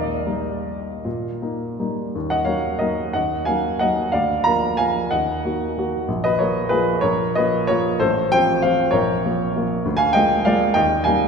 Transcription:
grand piano
Already playing: D#2 A#4 D#5
0.26 G3 A#3 D#4
1.05 A#2
1.42 A#3 D#4
1.79 G3 A#3 D#4
2.16 D#2
2.30 D#5 F#5
2.45 F#3 A#3 D#4 C#5 F5
2.79 F#3 A#3 D#4 A#4 D#5
3.13 D#2 D#5 F#5
3.45 F#3 A#3 D#4 F5 G#5
3.79 F#3 A#3 D#4 D#5 F#5
4.12 D2 D5 F5
4.44 F3 A#3 A#4 F5 A#5
4.77 F3 A#3 A#4 F5 G#5
5.11 D#2 D#5 F#5
5.45 D#3 A#3 F#4
5.77 D#3 A#3 F#4
6.08 A#1
6.24 B4 D#5
6.39 F3 A#3 F4 A#4 C#5
6.69 F3 A#3 F4 G#4 B4
7.01 A#1 A#4 C#5
7.35 F3 A#3 F4 B4 D#5
7.67 F3 A#3 F4 A#4 C#5
8.00 A1 A4 C5
8.32 F3 C4 F4 C5 G5
8.62 F3 C4 F4 C5 F5
8.91 A#1 A#4 C#5
9.25 F3 A#3 F4
9.56 F3 A#3 F4
9.85 D2
9.97 F5 G#5
10.13 G#3 A#3 F4 D#5 G5
10.45 G#3 A#3 F4 D5 F5
10.74 D#2 D#5 G5
11.04 G3 A#3 D#4 F5 G#5

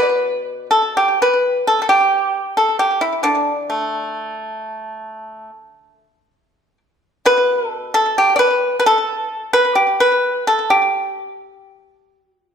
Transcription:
pipa
Already playing: B2
0.00 B4
0.71 A4
0.97 G4
1.22 B4
1.67 A4
1.82 A4
1.89 G4
2.57 A4
2.79 G4
3.01 E4
3.23 D3 D4
3.70 A3
7.25 B2 B4
7.68 A4
7.94 A4
8.18 G4
8.36 B4 D5
8.80 B4
8.86 A4
9.53 B4
9.75 G4
10.00 B4
10.47 A4
10.70 G4
12.20 F#4
12.46 F4

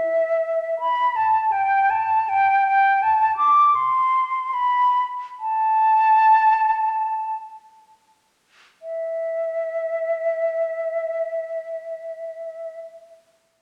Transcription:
flute
Already playing: E5
0.80 B5
1.16 A5
1.52 G5
1.90 A5
2.29 G5
2.67 G5
3.02 A5
3.37 D6
3.75 C6
4.54 B5
5.40 A5
8.82 E5

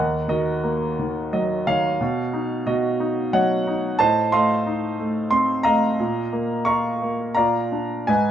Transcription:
grand piano
Already playing: D#2 A#4 D#5 F#5
0.28 D#3 F#4 A#4 D#5
0.64 A#3
0.99 D#3
1.33 F#3 D#5
1.67 D#3 C#5 F5
2.01 B2
2.33 D#4
2.67 B2 F#4 D#5
3.00 D#4
3.33 F#3 C#5 D#5 F#5
3.67 D#4
3.99 A2 C5 D#5 A5
4.32 A3 D#5 F5 C6
4.66 D#4
4.99 A3
5.31 C4 C6
5.63 A3 D#5 F5 A#5
6.00 A#2
6.33 A#3
6.65 F4 F5 A#5 C#6
7.02 A#3
7.35 A#2 D5 F5 A#5
7.72 D4
8.07 G#2 B4 D#5 G#5

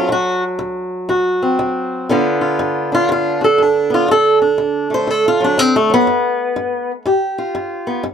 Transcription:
steel-string acoustic guitar
Already playing: F#3 F4
0.09 D2 F#4
0.59 D2
1.09 D2 F#4
1.42 C4
1.59 D2
2.09 G2 D3 B3 D4 F4
2.41 F4
2.59 G2
2.92 D4 F4
3.09 G2 F4
3.41 D4 A4
3.58 G2
3.62 D4
3.90 B3 F4
4.08 D2 A4
4.42 D4
4.58 D2
4.90 A3
4.94 C5
5.07 D2 A4
5.28 F4
5.40 F#3
5.44 D4
5.58 D2 C4
5.76 A3
5.90 F#3 B3
6.07 G2
6.56 G2
7.06 G2 G4
7.38 F4
7.55 G2
7.87 B3
8.03 G2

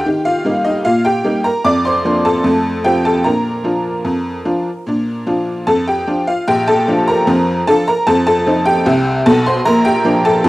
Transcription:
honky-tonk piano
0.06 D#3 G4
0.25 F4 F5
0.45 G3 A#3 D#4
0.65 D#4 D#5
0.85 A#2 F4 F5
1.05 G4 G5
1.24 G3 A#3 D#4
1.44 A#4 A#5
1.64 F2 D5 D6
1.85 C5 C6
2.05 F3 A#3 D4
2.25 A4 A5
2.44 F2 A3
2.84 F3 C4 F4 G4 G5
3.05 A4 A5
3.24 A#2 D4 A#4 A#5
3.64 F3 D4 F4
4.05 F2
4.45 F3 D4 F4
4.86 A#2 D4
5.27 F3 D4 F4
5.67 F2 A4 A5
5.88 G4 G5
6.07 F3 D4 F4
6.27 F4 F5
6.48 A#1 A#2 G4 G5
6.68 A4 A5
6.88 F3 D4 F4
7.08 A#4 A#5
7.27 F2 F3
7.67 F3 D4 F4 A4 A5
7.88 A#4 A#5
8.07 F2 F3 A4 A5
8.27 A4 A5
8.46 F3 C4 D#4
8.65 G4 G5
8.86 C2 C3
9.26 B1 B2 A4 A5
9.46 C5 C6
9.65 A#1 A#2 A#4 A#5
9.85 G4 G5
10.05 F3 A#3 D4
10.25 A4 A5
10.44 F2 F3

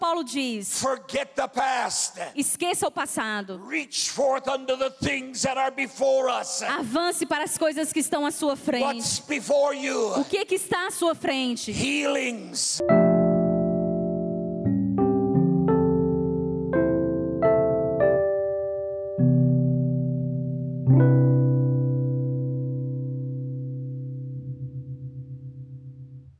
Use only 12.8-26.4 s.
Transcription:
tine electric piano
Already playing: F4 D5
12.89 F3 A3 D4 G4 E5
14.64 A2 G3 C#4
14.98 C4 G4
15.34 D3 F3 C4
15.68 C4 A4
16.73 E4 C5
17.42 A4 E5
18.00 G4 D5
19.18 C3 E3 B3
20.87 C3 C4
20.93 D4 E4
21.00 B4

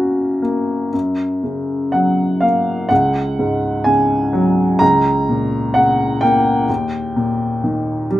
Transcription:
upright piano
Already playing: F#2 A#3 C#4 F#4
0.42 A#3
0.93 F#2
1.43 C#3
1.92 F#3 F#5
2.41 A#3 F5
2.89 C#2 F#5
3.39 G#2
3.84 C#3 G#5
4.33 F#3
4.79 C#2 A#5
5.29 A#2
5.74 C#3 F#5
6.21 A#3 G5
6.69 D#2
7.16 A#2
7.64 D#3
8.11 G3

